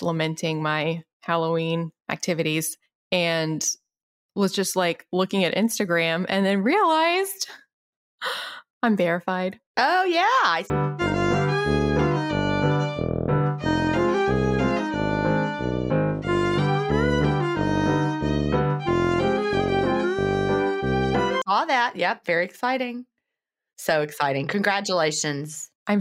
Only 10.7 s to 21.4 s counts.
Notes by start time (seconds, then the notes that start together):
Already playing: D3 G3 B3
10.99 G1 F4 F5
11.07 D#4
11.13 F4 F5
11.31 D3 G3 B3 G4
11.48 G#4 G#5
11.65 D2
11.96 D3 G3 B3 F5
12.01 F4
12.13 D#4 D#5
12.29 G1 D4 D5
12.62 D3 G3 B3
12.79 D5
12.96 E1
13.28 D3 G3 B3
13.60 F1 D#5
13.65 D#4
13.93 F3 G#3 C4 F5
13.98 F4
14.07 G5 G#5
14.14 G4
14.26 C2 G#5
14.30 G#4
14.59 F3 G#3 C4 F4 F5
14.76 D#4 D#5
14.93 G#1 D4 D5
15.24 D#3 G#3 C4
15.59 B1
15.90 G#1 D#3 G#3 C4
16.23 G1 F5
16.27 F4
16.56 D3 G3 B3 G4 G5
16.75 G#4
16.90 D2 B4 B5
17.21 D3 G3 B3 G4 G5
17.40 F4 F5
17.56 G1 D#4 D#5
17.86 D3 G3 B3
18.21 D2 D#5
18.52 D3 G3 B3
18.80 G5
18.86 F1 F4 F5
19.18 F3 G#3 C4 G4 G5
19.36 G#4 G#5
19.51 F#1 G4 G5
19.59 G#4
19.67 G4 G5
19.82 F3 G#3 C4 F4
19.95 G5 G#5
20.03 G4
20.17 G1
20.48 G3 B3 D4
20.82 C2 G4 G5
21.14 G3 B3 F4 B4 B5
21.30 C5 C6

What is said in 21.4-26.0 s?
saw that. Yep, very exciting. So exciting. Congratulations. I'm